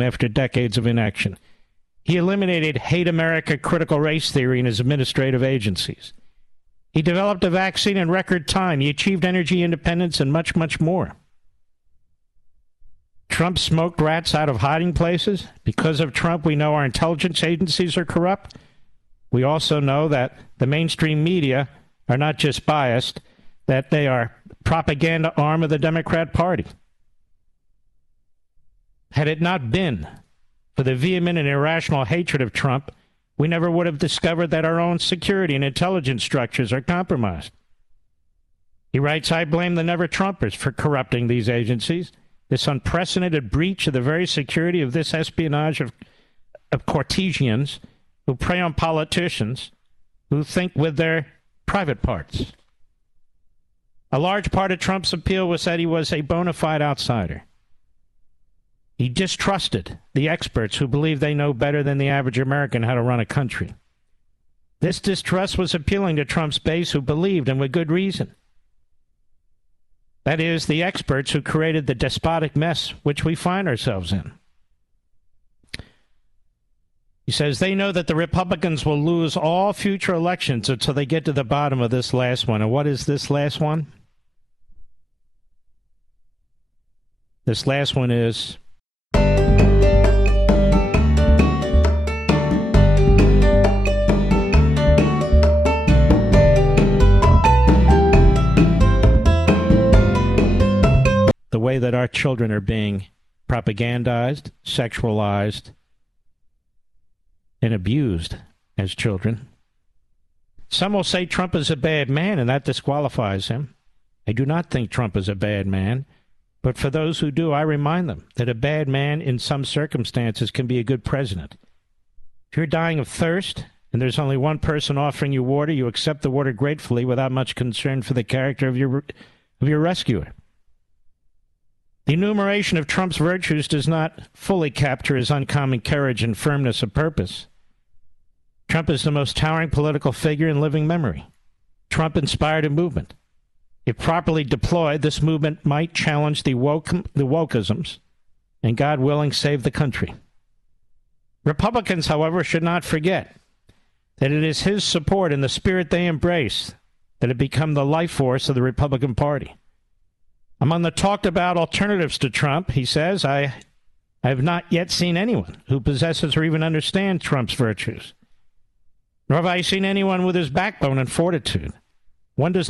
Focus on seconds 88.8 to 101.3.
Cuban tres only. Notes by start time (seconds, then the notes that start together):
89.15 D4
89.37 G4
89.82 D4
90.05 G4
90.28 D5
90.72 A4
91.17 D4
91.40 F#4
91.62 D5
92.07 A4
92.29 D4
92.74 D4
92.97 G4
93.42 D4
93.64 G4
93.87 D5
94.31 A4
94.77 D4
94.99 F#4
95.21 D5
95.66 A4
95.88 D4
96.33 D4
96.56 G4
97.00 B4
97.23 E5
97.45 B4
97.91 G4
98.36 E5
98.81 C5
99.25 E4
99.47 C5
99.93 F4
100.15 B4
100.60 C5
100.83 E5
101.05 C5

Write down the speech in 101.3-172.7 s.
the way that our children are being propagandized, sexualized, and abused as children. Some will say Trump is a bad man and that disqualifies him. I do not think Trump is a bad man. But for those who do, I remind them that a bad man in some circumstances can be a good president. If you're dying of thirst and there's only one person offering you water, you accept the water gratefully without much concern for the character of your of your rescuer. The enumeration of Trump's virtues does not fully capture his uncommon courage and firmness of purpose. Trump is the most towering political figure in living memory. Trump inspired a movement. If properly deployed, this movement might challenge the, woke, the wokeisms and, God willing, save the country. Republicans, however, should not forget that it is his support and the spirit they embrace that have become the life force of the Republican Party. Among the talked about alternatives to Trump, he says, I, I have not yet seen anyone who possesses or even understands Trump's virtues nor have I seen anyone with his backbone and fortitude. One does